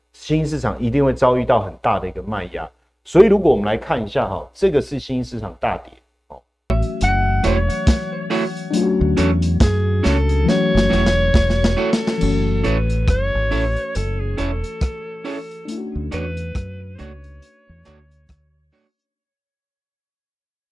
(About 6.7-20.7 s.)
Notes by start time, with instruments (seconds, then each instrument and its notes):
Already playing: fingered electric bass A1, fm electric piano E3 F#3 A3 C#4 F#4, alto saxophone E5
6.82 closed hi-hat
7.01 fingered electric bass F#1, alto saxophone F#5, closed hi-hat
7.43 fingered electric bass E1, clean electric guitar A3 E4 F#4 C#5, alto saxophone C#5, closed hi-hat
7.70 closed hi-hat
7.87 kick, snare, closed hi-hat
8.30 clean electric guitar A3 E4 F#4 C#5, open hi-hat
8.57 closed hi-hat
8.71 fm electric piano F#3 A3 D4, closed hi-hat
8.75 fm electric piano C#4 F4
8.83 fm electric piano F#4
9.01 fingered electric bass D2
9.17 fingered electric bass E2, clean electric guitar C#4 F#4 A4 C#5, closed hi-hat
9.42 closed hi-hat
9.60 fingered electric bass F#2, alto saxophone G#4, kick, snare, closed hi-hat
10.03 fingered electric bass C#2, clean electric guitar C#4 F#4 A4 C#5, alto saxophone A4, snare, closed hi-hat
10.29 closed hi-hat
10.44 fm electric piano E3 F#3 A3
10.48 fm electric piano C#4 F#4, alto saxophone C#5, snare
10.75 fingered electric bass F#1, snare
10.90 fingered electric bass E1, clean electric guitar A3 E4 F#4 C#5, snare
11.06 snare
11.34 fingered electric bass E1, kick, snare
11.50 snare
11.64 snare
11.76 clean electric guitar A3 E4 F#4 C#5, alto saxophone A4
11.93 snare
12.07 snare
12.17 fm electric piano E3 A3, crash
12.22 fingered electric bass F#1, fm electric piano C#4 F#4
12.64 fingered electric bass A1, clean electric guitar C#4 E4 A4 C#5, alto saxophone B4, closed hi-hat
12.90 closed hi-hat
13.08 fingered electric bass F#1, alto saxophone C#5, kick, cross-stick, closed hi-hat
13.35 fingered electric bass G#1
13.51 fingered electric bass A1, clean electric guitar C#4 E4 A4 C#5, open hi-hat
13.76 closed hi-hat
13.95 fingered electric bass F#1, alto saxophone A4, closed hi-hat
14.21 alto saxophone G#4
14.37 fingered electric bass E1, clean electric guitar C#4 E4 A4 C#5, alto saxophone A4, closed hi-hat
14.64 closed hi-hat
14.81 kick, cross-stick, closed hi-hat
15.24 clean electric guitar C#4 E4 A4 C#5, alto saxophone A4, open hi-hat
15.51 closed hi-hat
15.65 fm electric piano A3 C#4 D4, closed hi-hat
15.71 fm electric piano E4
15.78 fm electric piano F#4
15.95 fingered electric bass D2
16.11 fingered electric bass E2, clean electric guitar A3 D4 F#4 C#5, alto saxophone B4, closed hi-hat
16.37 closed hi-hat
16.55 fingered electric bass F#2, kick, cross-stick, closed hi-hat
16.95 clean electric guitar A3 D4 F#4, alto saxophone C5, closed hi-hat
17.00 fingered electric bass C#2, clean electric guitar C#5, alto saxophone C#5
17.24 closed hi-hat
17.42 closed hi-hat
17.69 fingered electric bass E2
17.85 fingered electric bass D2, clean electric guitar A3 D4 F#4 C#5, cross-stick, closed hi-hat
18.11 closed hi-hat
18.29 fingered electric bass D2, kick, cross-stick, closed hi-hat
18.72 clean electric guitar A3 D4 F#4 C#5, open hi-hat
18.99 closed hi-hat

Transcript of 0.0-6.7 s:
新兴市场一定会遭遇到很大的一个卖压，所以如果我们来看一下哈，这个是新兴市场大跌哦，